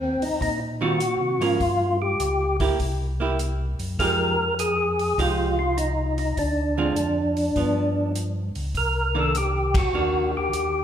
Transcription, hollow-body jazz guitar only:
0.81 D#3 G3 C4 F4
1.41 F3 A#3 C#4
2.60 A#3 E4 G4
3.20 A#3 E4 G4
4.00 F3 G#3 D#4 G4
5.19 F3 G#3 D#4 G4
6.78 D3 G#3 C4 F4
7.57 F3 B3
9.15 D#3 A#3 D4
9.94 D#3 A#3 D4

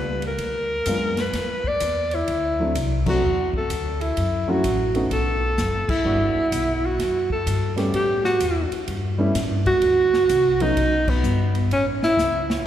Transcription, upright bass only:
Already playing: C#2
0.39 D2
0.86 F#2
1.33 F2
1.81 E2
2.28 D2
2.75 C2
3.23 E2
3.70 D2
4.17 F#2
4.64 A1
5.11 B1
5.58 F#1
5.89 muted upright bass stroke
6.05 G1
6.35 muted upright bass stroke
6.52 B1
6.99 F#2
7.46 G2
7.93 A2
8.40 E2
8.71 muted upright bass stroke
8.88 G2
9.35 A2
9.50 G2
9.66 E2
9.82 D2
10.29 C2
10.77 B1
11.23 G1
11.71 A1
12.17 C#2

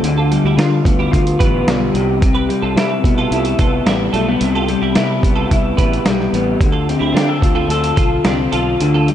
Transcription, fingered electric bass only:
0.03 D2
0.44 D2
0.57 D3
0.85 D2
1.13 D2
1.40 A1
1.67 B1
1.94 C2
2.63 C2
2.76 C3
3.04 B2
3.31 C2
3.59 C2
3.86 A1
4.13 B1
4.41 C2
4.82 C2
4.96 C3
5.23 C2
5.51 C2
5.78 A1
6.05 B1
6.33 A1
6.60 D2
7.01 D2
7.14 D3
7.42 D2
7.68 D2
7.97 B1
8.25 C2
8.53 B1
8.80 D2

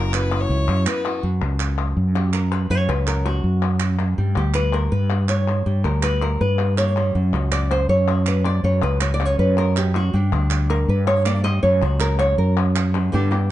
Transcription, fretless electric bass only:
Already playing: F#1
0.49 C#2
0.68 F#2
1.23 F#2
1.41 C#2
1.97 F#2
2.70 F#2
2.88 C#2
3.44 F#2
4.18 G2
4.36 D2
4.92 G2
5.66 G2
5.84 D2
6.41 G2
7.15 F#2
7.33 C#2
7.89 F#2
8.64 F#2
8.83 C#2
9.39 F#2
10.14 G2
10.32 D2
10.88 G2
11.63 F#2
11.82 C#2
12.38 F#2
13.14 G2

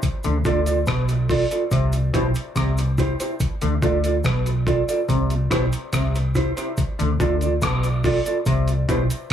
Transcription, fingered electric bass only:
0.26 D2
0.46 D2
0.88 B1
1.72 C2
2.15 B1
2.57 C2
3.63 D2
3.83 D2
4.25 B1
5.10 C2
5.52 B1
5.94 C2
7.01 D2
7.21 D2
7.63 B1
8.47 C2
8.90 B1

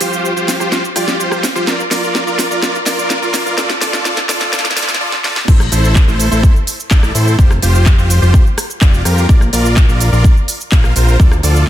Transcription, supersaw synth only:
0.01 F4 G4 C5
0.36 F4 G4 C5
0.60 F4 G4 C5
0.96 F4 G4 D5
1.20 F4 G4 C5
1.55 F4 G4 C5
1.67 F4 A#4 D5
1.91 F4 A#4 D5
2.27 F4 A#4 D5
2.51 F4 A#4 D5
2.62 F4 A#4 D5
2.86 F4 A#4 D5
3.22 F4 A#4 D5
3.46 F4 A#4 D5
3.58 F4 A4 D5
3.81 F4 A4 D5
4.05 F4 A4 D5
4.29 F4 A4 D5
4.53 F4 A4 D5
4.77 F4 A4 D5
5.01 F4 A4 D5
5.24 F4 A4 D5
5.48 E4 A4 C5
5.72 E4 A4 C5
6.08 E4 A4 C5
6.32 E4 A4 C5
6.91 E4 A4 D5
7.15 E4 A4 C5
7.39 G4
7.62 F4 G4 C5
7.98 F4 G4 C5
8.22 F4 G4 C5
8.81 F4 G4 D5
9.05 F4 G4 A#4
9.29 D5
9.53 F4 A#4 D5
9.89 F4 A#4 D5
10.13 F4 A#4 D5
10.72 F4 A#4 F5
10.96 F4 A#4 C5
11.43 F4 A4 D5

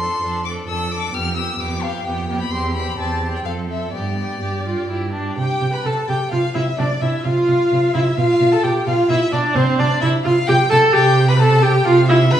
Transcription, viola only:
0.00 D4
0.23 D4
0.46 D4
0.68 D4
0.90 D4
1.14 B3
1.36 B3
1.59 B3
1.82 B3
2.05 B3
2.27 B3
2.51 C4
2.75 C4
2.98 C4
3.21 C4
3.45 C4
3.68 C4
3.93 B3
4.17 B3
4.41 G4
4.66 F4
4.90 E4
5.13 D4
5.37 G4
5.73 B4
5.86 A4
6.09 G4
6.32 F4
6.54 E4
6.79 D4
7.01 E4
7.24 F4
7.94 E4
8.17 F4
8.53 A4
8.63 G4
8.87 F4
9.10 E4
9.32 D4
9.55 C4
9.79 D4
10.01 E4
10.25 F4
10.48 G4
10.70 A4
10.93 G4
11.29 B4
11.39 A4
11.62 G4
11.85 F4
12.09 E4
12.31 B4

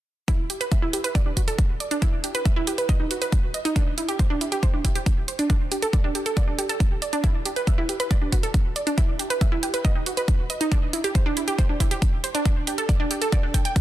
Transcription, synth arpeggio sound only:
0.28 E4
0.50 G4
0.61 B4
0.72 E5
0.82 E4
0.93 G4
1.04 B4
1.15 D5
1.26 D4
1.37 F#4
1.48 A4
1.80 D5
1.91 D4
2.02 E4
2.24 G4
2.35 B4
2.46 E5
2.56 E4
2.67 G4
2.78 B4
2.89 D#5
3.00 D#4
3.11 F#4
3.22 B4
3.54 D#5
3.65 D#4
3.76 D4
3.98 E4
4.08 G4
4.19 C5
4.30 D4
4.41 E4
4.52 G4
4.63 C5
4.74 D4
4.85 E4
4.95 G4
5.28 C5
5.39 D4
5.50 D4
5.72 G4
5.82 A4
5.93 D5
6.04 D4
6.15 G4
6.26 A4
6.37 D5
6.48 D4
6.59 G4
6.69 A4
7.02 D5
7.13 D4
7.24 E4
7.45 G4
7.56 B4
7.67 E5
7.78 E4
7.89 G4
8.00 B4
8.11 D5
8.22 D4
8.32 F#4
8.43 A4
8.76 D5
8.87 D4
8.98 E4
9.19 G4
9.30 B4
9.41 E5
9.52 E4
9.63 G4
9.74 B4
9.85 D#5
9.95 D#4
10.06 F#4
10.17 B4
10.50 D#5
10.61 D#4
10.72 D4
10.93 E4
11.04 G4
11.15 C5
11.26 D4
11.37 E4
11.48 G4
11.59 C5
11.69 D4
11.80 E4
11.91 G4
12.24 C5
12.35 D4
12.45 D4
12.67 G4
12.78 A4
12.89 D5
13.00 D4
13.11 G4
13.22 A4
13.32 D5
13.43 D4
13.54 G5
13.65 G5

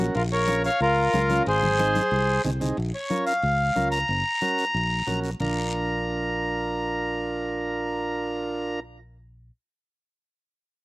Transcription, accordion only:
0.15 F4 A#4
0.32 A#4 C#5
0.66 C#5 F5
0.82 F4 A#4
1.48 G#4 C5
2.95 C#5
3.27 F5
3.92 A#5
5.40 A#5

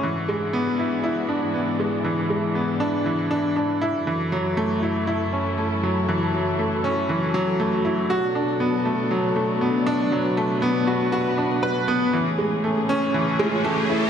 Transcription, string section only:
0.03 G#2 E3 D4 F#4
2.05 E4
4.06 F#2 F#3 E4 A4
8.09 B2 D4 A4
10.12 B4
12.13 A2 E3 C#4 G#4

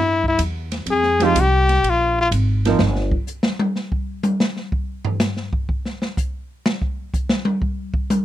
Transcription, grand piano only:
1.21 F3 G#3 C4 D#4 G4
2.66 F3 A#3 C4 D#4 A#4

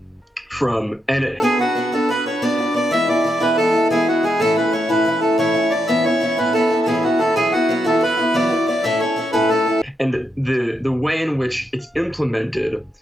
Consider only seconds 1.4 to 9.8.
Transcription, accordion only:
1.43 G#4
1.60 F#4
1.93 A4
2.10 B4
2.26 C#5
2.43 D5
2.76 D5
2.92 E5
3.09 D5
3.41 B4
3.57 A4
3.91 G#4
4.08 F#4
4.24 G#4
4.40 A4
4.57 B4
4.73 C#5
4.90 B4
5.21 A4
5.38 C#5
5.70 D5
5.88 E5
6.04 C#5
6.38 B4
6.53 A4
6.82 A4
6.87 G#4
7.03 F#4
7.19 A4
7.36 G#4
7.52 F#4
7.86 A4
8.03 B4
8.36 D5
8.68 D5
8.84 E5
9.00 C#5
9.32 B4
9.49 A4

